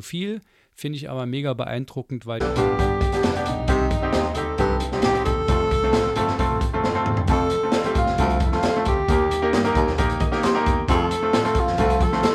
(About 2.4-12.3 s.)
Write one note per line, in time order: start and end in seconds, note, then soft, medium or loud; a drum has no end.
2.40 2.53 B1 medium
2.40 2.54 A4 loud
2.46 muted conga soft
2.46 high conga medium
2.56 2.76 A1 medium
2.56 2.74 G2 medium
2.56 2.72 G3 medium
2.56 2.72 B3 medium
2.56 2.72 D4 medium
2.56 2.72 F4 medium
2.56 3.27 G4 medium
2.56 closed hi-hat medium
2.56 low conga medium
2.79 2.98 G1 medium
2.79 3.02 G3 medium
2.79 3.02 B3 medium
2.79 3.02 D4 medium
2.79 3.03 G4 medium
2.79 kick medium
2.79 closed hi-hat medium
2.79 muted conga soft
2.79 high conga medium
2.90 muted conga soft
3.01 3.20 G1 medium
3.01 kick medium
3.01 closed hi-hat medium
3.01 high conga medium
3.12 3.28 G3 medium
3.12 3.28 B3 medium
3.12 3.28 D4 medium
3.12 3.28 G4 medium
3.12 snare soft
3.12 closed hi-hat medium
3.23 3.34 F1 medium
3.23 3.50 D4 medium
3.23 3.33 G4 medium
3.23 3.34 B4 medium
3.23 3.34 D5 medium
3.23 snare loud
3.23 closed hi-hat medium
3.23 muted conga soft
3.23 high conga medium
3.35 3.59 G3 medium
3.35 3.59 B3 medium
3.35 3.59 D4 medium
3.35 3.59 G4 medium
3.35 closed hi-hat soft
3.35 muted conga soft
3.46 3.56 A#1 medium
3.46 4.38 D#4 medium
3.46 closed hi-hat medium
3.46 low conga medium
3.57 3.67 B1 medium
3.68 3.88 C2 medium
3.68 3.86 C3 medium
3.68 3.92 G3 medium
3.68 3.92 C4 medium
3.68 3.92 D#4 medium
3.68 3.92 G4 medium
3.68 kick loud
3.68 closed hi-hat medium
3.68 muted conga soft
3.68 low conga medium
3.91 4.11 G1 medium
3.91 kick medium
3.91 closed hi-hat medium
3.91 high conga soft
4.02 4.26 G3 medium
4.02 4.26 C4 medium
4.02 4.26 D#4 medium
4.02 4.26 G4 medium
4.13 4.33 D#2 medium
4.13 4.23 D#4 medium
4.13 4.24 G4 medium
4.13 4.24 C5 loud
4.13 snare medium
4.13 closed hi-hat medium
4.13 muted conga soft
4.24 muted conga soft
4.24 high conga medium
4.35 4.55 D2 medium
4.35 4.52 G3 medium
4.35 4.52 C4 medium
4.35 4.52 D#4 medium
4.35 4.52 G4 medium
4.35 4.81 A4 medium
4.35 closed hi-hat medium
4.35 low conga medium
4.58 4.88 C2 medium
4.58 4.77 G2 medium
4.58 4.82 G3 medium
4.58 4.82 C4 medium
4.58 4.82 D#4 medium
4.58 4.83 G4 medium
4.58 kick medium
4.58 closed hi-hat medium
4.58 muted conga soft
4.58 high conga medium
4.80 closed hi-hat medium
4.80 high conga medium
4.92 5.02 C2 medium
4.92 5.08 G3 medium
4.92 5.08 C4 medium
4.92 5.08 D#4 medium
4.92 5.08 G4 medium
4.92 snare soft
5.02 5.13 A1 medium
5.02 5.14 D#4 medium
5.02 5.14 G4 medium
5.02 5.25 G4 medium
5.02 5.14 C5 medium
5.02 snare loud
5.02 closed hi-hat medium
5.02 high conga medium
5.14 5.38 G3 medium
5.14 5.38 C4 medium
5.14 5.39 D#4 medium
5.14 5.39 G4 medium
5.14 closed hi-hat soft
5.14 muted conga soft
5.25 5.36 D#2 medium
5.25 6.79 A4 loud
5.25 kick medium
5.25 closed hi-hat medium
5.25 low conga medium
5.37 5.47 E1 medium
5.48 5.71 F1 loud
5.48 5.66 F2 medium
5.48 5.72 A3 medium
5.48 5.72 C4 medium
5.48 5.72 F4 medium
5.48 5.72 A4 medium
5.48 kick loud
5.48 closed hi-hat medium
5.48 low conga medium
5.58 muted conga soft
5.71 5.91 C2 medium
5.71 kick medium
5.71 closed hi-hat medium
5.83 6.07 A3 medium
5.83 6.07 C4 medium
5.83 6.07 F4 medium
5.83 6.07 A4 medium
5.93 6.13 A1 medium
5.93 6.04 F4 medium
5.93 6.04 A4 medium
5.93 6.05 C5 medium
5.93 snare medium
5.93 closed hi-hat medium
5.93 muted conga soft
6.05 high conga medium
6.15 6.36 G1 medium
6.15 6.34 F2 medium
6.15 6.32 A3 medium
6.15 6.32 C4 medium
6.15 6.32 F4 medium
6.15 6.32 A4 medium
6.15 closed hi-hat medium
6.15 low conga medium
6.27 snare soft
6.39 6.49 F1 medium
6.39 6.63 A3 medium
6.39 6.63 C4 medium
6.39 6.63 F4 medium
6.39 6.63 A4 medium
6.39 kick medium
6.39 closed hi-hat medium
6.39 high conga medium
6.50 6.60 A1 medium
6.50 muted conga soft
6.60 kick medium
6.60 closed hi-hat medium
6.60 high conga medium
6.73 6.82 F1 medium
6.73 6.89 A3 medium
6.73 6.89 C4 medium
6.73 6.89 F4 medium
6.73 6.89 A4 medium
6.83 6.93 G1 medium
6.83 6.94 F4 medium
6.83 6.94 A4 medium
6.83 6.94 C5 medium
6.83 snare medium
6.83 muted conga soft
6.83 high conga medium
6.94 7.19 A3 medium
6.94 7.19 C4 medium
6.94 7.19 F4 medium
6.94 7.19 A4 medium
6.94 muted conga soft
7.05 7.25 E1 medium
7.05 mid tom medium
7.05 low conga medium
7.17 floor tom medium
7.27 7.82 F1 medium
7.27 7.47 F2 medium
7.27 7.53 A3 medium
7.27 7.53 C4 medium
7.27 7.53 F4 medium
7.27 7.53 A4 medium
7.27 kick loud
7.27 closed hi-hat medium
7.27 low conga medium
7.33 7.94 A4 loud
7.40 muted conga soft
7.50 closed hi-hat medium
7.50 high conga soft
7.63 7.79 A3 medium
7.63 7.79 C4 medium
7.63 7.79 F4 medium
7.63 7.79 A4 medium
7.72 7.84 F4 medium
7.72 7.84 A4 medium
7.72 7.84 C5 medium
7.72 snare loud
7.72 closed hi-hat medium
7.72 muted conga soft
7.84 8.09 A3 medium
7.84 8.09 C4 medium
7.84 8.09 F4 medium
7.84 8.09 G4 medium
7.84 closed hi-hat soft
7.84 muted conga soft
7.84 high conga medium
7.95 8.05 A1 medium
7.95 8.39 F4 medium
7.95 kick medium
7.95 closed hi-hat medium
7.95 low conga medium
8.06 8.17 F1 medium
8.06 snare soft
8.18 8.38 C2 loud
8.18 8.37 D2 medium
8.18 8.43 A3 medium
8.18 8.43 C4 medium
8.18 8.43 F4 medium
8.18 8.43 A4 medium
8.18 kick medium
8.18 closed hi-hat medium
8.18 high conga medium
8.30 closed hi-hat soft
8.30 muted conga soft
8.40 8.80 F2 medium
8.40 kick medium
8.40 closed hi-hat medium
8.40 high conga medium
8.46 8.85 F4 medium
8.52 8.68 A3 medium
8.52 8.68 C4 medium
8.52 8.68 F4 medium
8.52 8.68 A4 medium
8.52 snare soft
8.63 8.74 F4 medium
8.63 8.74 A4 medium
8.63 8.74 C5 medium
8.63 snare loud
8.63 closed hi-hat medium
8.63 muted conga soft
8.63 high conga medium
8.75 8.99 A3 medium
8.75 8.99 C4 medium
8.75 8.99 F4 medium
8.75 8.99 A4 medium
8.75 muted conga soft
8.85 9.06 D2 medium
8.85 9.73 G4 medium
8.85 kick medium
8.85 closed hi-hat medium
8.85 low conga medium
9.08 9.48 D#2 loud
9.08 9.27 D#2 medium
9.08 9.33 A#3 medium
9.08 9.33 D#4 medium
9.08 9.33 G4 medium
9.08 9.33 A#4 medium
9.08 kick loud
9.08 closed hi-hat medium
9.08 low conga medium
9.31 closed hi-hat medium
9.31 high conga soft
9.42 9.58 A#3 medium
9.42 9.58 D#4 medium
9.42 9.58 G4 medium
9.42 9.58 A#4 loud
9.53 9.83 G2 medium
9.53 9.64 A#3 medium
9.53 9.64 D#4 medium
9.53 9.64 G4 medium
9.53 snare loud
9.53 closed hi-hat medium
9.53 muted conga soft
9.64 9.88 A#3 medium
9.64 9.88 D#4 medium
9.64 9.89 G4 medium
9.64 9.89 A#4 loud
9.64 closed hi-hat soft
9.64 muted conga soft
9.64 high conga medium
9.75 9.94 D#2 medium
9.75 kick medium
9.75 closed hi-hat medium
9.75 low conga medium
9.87 9.97 D#2 medium
9.87 snare soft
9.98 10.18 A#1 medium
9.98 10.22 A#3 medium
9.98 10.22 D#4 medium
9.98 10.22 G4 medium
9.98 10.23 A#4 loud
9.98 kick medium
9.98 closed hi-hat medium
9.98 high conga medium
10.10 closed hi-hat soft
10.10 muted conga soft
10.20 10.60 D#3 medium
10.20 10.42 D#5 medium
10.20 kick medium
10.20 closed hi-hat medium
10.20 high conga medium
10.32 10.48 A#3 medium
10.32 10.48 D#4 medium
10.32 10.48 G4 medium
10.32 10.48 A#4 medium
10.32 snare soft
10.43 10.54 A#3 medium
10.43 10.54 D#4 medium
10.43 10.54 G4 medium
10.43 10.85 C6 medium
10.43 snare loud
10.43 closed hi-hat medium
10.43 muted conga soft
10.43 high conga medium
10.54 10.78 A#3 medium
10.54 10.79 D#4 medium
10.54 10.79 G4 medium
10.54 10.79 A#4 medium
10.54 muted conga soft
10.66 10.86 E2 medium
10.66 kick medium
10.66 closed hi-hat medium
10.66 low conga medium
10.88 11.28 F2 loud
10.88 11.07 F2 medium
10.88 11.12 A3 medium
10.88 11.12 C4 medium
10.88 11.13 F4 medium
10.88 11.13 A4 medium
10.88 kick loud
10.88 closed hi-hat medium
10.88 low conga medium
10.94 11.61 A4 loud
10.99 muted conga soft
11.11 closed hi-hat medium
11.11 high conga soft
11.22 11.38 A3 medium
11.22 11.38 C4 medium
11.22 11.39 F4 medium
11.22 11.38 A4 medium
11.33 11.63 A2 medium
11.33 11.44 F4 medium
11.33 11.44 A4 medium
11.33 11.44 C5 medium
11.33 snare loud
11.33 closed hi-hat medium
11.33 muted conga soft
11.43 11.68 A3 medium
11.43 11.68 C4 medium
11.43 11.69 F4 medium
11.43 11.69 A4 medium
11.43 closed hi-hat soft
11.43 muted conga soft
11.43 high conga medium
11.54 kick medium
11.54 closed hi-hat medium
11.54 low conga medium
11.60 12.04 F4 medium
11.67 11.77 F2 medium
11.67 snare soft
11.78 11.98 C2 medium
11.78 11.96 D2 medium
11.78 12.03 A3 medium
11.78 12.03 C4 medium
11.78 12.03 F4 medium
11.78 12.03 A4 medium
11.78 kick medium
11.78 closed hi-hat medium
11.78 muted conga soft
11.78 high conga medium
11.90 closed hi-hat soft
11.99 12.35 F3 medium
11.99 12.35 A4 loud
11.99 kick medium
11.99 closed hi-hat medium
11.99 high conga medium
12.12 12.28 A3 medium
12.12 12.28 C4 medium
12.12 12.28 F4 medium
12.12 12.28 A4 medium
12.12 snare soft
12.22 12.33 F4 medium
12.22 12.33 A4 medium
12.22 12.34 C5 medium
12.22 snare loud
12.22 closed hi-hat medium
12.22 muted conga soft
12.22 high conga medium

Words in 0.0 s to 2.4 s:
viel, finde ich aber mega beeindruckend, weil